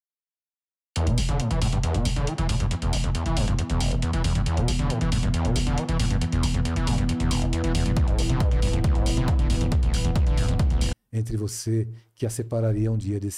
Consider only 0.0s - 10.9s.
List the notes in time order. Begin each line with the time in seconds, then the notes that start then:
0.96 E2 E3 B3, closed hi-hat
1.07 E1 B2, closed hi-hat
1.18 E1, open hi-hat
1.29 E1 D3, closed hi-hat
1.40 A2, closed hi-hat
1.51 E1 E3, closed hi-hat
1.62 E1 A2, open hi-hat
1.73 E1 G2, closed hi-hat
1.83 E2, closed hi-hat
1.94 E1 B2, closed hi-hat
2.05 E1, open hi-hat
2.16 E1 D3, closed hi-hat
2.27 E3, closed hi-hat
2.38 E1 E3, closed hi-hat
2.49 E1 A2, open hi-hat
2.60 E1 G2, closed hi-hat
2.71 E2, closed hi-hat
2.82 E1 E2, closed hi-hat
2.93 E1, open hi-hat
3.04 E1 F2, closed hi-hat
3.15 E2, closed hi-hat
3.26 E1 E3, closed hi-hat
3.37 E1 G2, open hi-hat
3.48 E1 G2, closed hi-hat
3.59 E2, closed hi-hat
3.70 E1 E2, closed hi-hat
3.80 E1, open hi-hat
3.91 E1 E2, closed hi-hat
4.02 E2, closed hi-hat
4.13 E1 E3, closed hi-hat
4.24 E1 E2, open hi-hat
4.35 E1 G2, closed hi-hat
4.46 E2, closed hi-hat
4.57 E1 B2, closed hi-hat
4.68 E1, open hi-hat
4.79 E1 D3, closed hi-hat
4.90 A2, closed hi-hat
5.01 E1 E3, closed hi-hat
5.12 E1 A2, open hi-hat
5.23 E1 G2, closed hi-hat
5.34 E2, closed hi-hat
5.45 E1 B2, closed hi-hat
5.56 E1, open hi-hat
5.67 E1 D3, closed hi-hat
5.78 E3, closed hi-hat
5.89 E1 E3, closed hi-hat
5.99 E1 A2, open hi-hat
6.11 E1 G2, closed hi-hat
6.21 E2, closed hi-hat
6.32 E1 E2, closed hi-hat
6.43 E1, open hi-hat
6.54 E1 F2, closed hi-hat
6.65 E2, closed hi-hat
6.76 E1 E3, closed hi-hat
6.87 E1 G2, open hi-hat
6.98 E1 G2, closed hi-hat
7.09 E2, closed hi-hat
7.20 E1 E2, closed hi-hat
7.31 E1, open hi-hat
7.42 E1 E2, closed hi-hat
7.53 E2, closed hi-hat
7.64 E1 E3, closed hi-hat
7.75 E1 E2, open hi-hat
7.86 E1 G2, closed hi-hat
7.97 D2, kick, closed hi-hat
8.08 D1 A2, closed hi-hat
8.18 D1, open hi-hat
8.29 D1 C3, closed hi-hat
8.40 G2, kick, closed hi-hat
8.51 D1 D3, closed hi-hat
8.62 D1 G2, open hi-hat
8.73 D1 F2, closed hi-hat
8.84 D2, kick, closed hi-hat
8.95 D1 A2, closed hi-hat
9.06 D1, open hi-hat
9.17 D1 C3, closed hi-hat
9.28 D3, kick, closed hi-hat
9.39 D1 D3, closed hi-hat
9.50 D1 G2, open hi-hat
9.61 D1 F2, closed hi-hat
9.72 D2, kick, closed hi-hat
9.83 D1 D2, closed hi-hat
9.94 D1, open hi-hat
10.05 D1 E2, closed hi-hat
10.16 D2, kick, closed hi-hat
10.27 D1 D3, closed hi-hat
10.37 D1 F2, open hi-hat
10.48 D1 F2, closed hi-hat
10.59 D2, kick, closed hi-hat
10.70 D1 D2, closed hi-hat
10.81 D1, open hi-hat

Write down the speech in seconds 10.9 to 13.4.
entre você que a separaria um dia desse